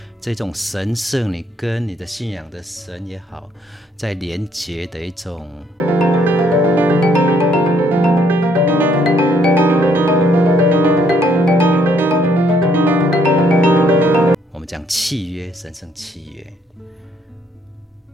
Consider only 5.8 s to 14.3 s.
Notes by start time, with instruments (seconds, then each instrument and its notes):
Already playing: bassoon G2, harp D3 F3 A3 A#3, grand piano A4, alto flute A4, marimba C5
5.88 harp G3, grand piano F4
6.01 harp A#3, grand piano C4, marimba F5, xylophone A#5
6.14 harp C3, grand piano D4, marimba A#4
6.26 grand piano G4
6.39 harp A#3, grand piano A#4, marimba F5
6.52 harp D3, grand piano A4, marimba D5
6.64 harp F3, grand piano F4
6.77 grand piano D4, marimba F5
6.90 harp D3, grand piano G4
7.02 harp G3, marimba G4, grand piano A4, xylophone G5
7.15 grand piano C4, marimba C5, xylophone A#5
7.28 grand piano G4
7.40 harp A3, grand piano C4, marimba D5, xylophone A5
7.53 harp A#3, grand piano F4, marimba G4, xylophone A#5
7.66 harp F3, grand piano C4
7.79 grand piano A4, marimba C5
7.91 harp G3, grand piano F4
8.04 harp A#3, grand piano C4, marimba F5, xylophone A#5
8.17 harp C3, grand piano D4, marimba A#4
8.30 grand piano G4
8.42 harp A#3, grand piano A#4, marimba F5
8.55 bassoon G2, harp D3, grand piano G4, alto flute A#4, marimba D5
8.67 harp D#3, grand piano D#4
8.80 grand piano D4, marimba D#5
8.93 harp D3, grand piano F4
9.06 harp F3, grand piano G4, marimba G4, xylophone F5
9.18 grand piano C4, marimba C5, xylophone A5
9.31 grand piano F4
9.44 harp G3, grand piano C4, marimba D5, xylophone G5
9.57 harp C4, grand piano D#4, marimba G4, xylophone A5
9.69 harp D#3, grand piano C4
9.82 grand piano G4, marimba C5
9.95 harp F3, grand piano D#4
10.08 grand piano C4, marimba D#5, xylophone A5
10.21 harp C3, grand piano D4, marimba A#4
10.34 grand piano F4
10.46 grand piano A4, marimba D#5
10.59 harp D3, grand piano G4, marimba D5
10.71 harp D#3, grand piano D#4
10.84 grand piano D4, marimba D#5
10.97 harp D3, grand piano F4
11.09 harp F3, grand piano G4, marimba G4, xylophone F5
11.22 grand piano C4, marimba C5, xylophone A5
11.35 grand piano F4
11.48 harp G3, grand piano C4, marimba D5, xylophone G5
11.60 grand piano D#4, marimba G4, xylophone A5
11.73 harp D#3, grand piano C4
11.86 grand piano G4, marimba C5
11.98 harp F3, grand piano D#4
12.11 grand piano C4, marimba D#5, xylophone A5
12.23 harp C3, grand piano D4, marimba A#4
12.36 grand piano F4
12.49 harp A3, grand piano A4, marimba D#5
12.62 bassoon G2, harp D3, grand piano G4, alto flute A#4, marimba D#5
12.74 harp D#3, grand piano D#4
12.87 grand piano D4, marimba F5
12.99 harp D3, grand piano F4
13.12 harp F3, grand piano G4, marimba G4, xylophone F5
13.25 grand piano C4, marimba D5, xylophone A#5
13.38 harp C3, grand piano F4
13.50 harp G3, grand piano C4, marimba D#5, xylophone G5
13.63 harp A#3, grand piano D#4, marimba G4, xylophone A#5
13.76 harp D#3, grand piano C4
13.89 grand piano G4, marimba D5
14.01 harp F3, grand piano D#4
14.14 harp A#3, grand piano C4, marimba F5, xylophone A#5
14.27 harp C3, grand piano D4, marimba C5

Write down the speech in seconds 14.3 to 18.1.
我们讲契约，神圣契约，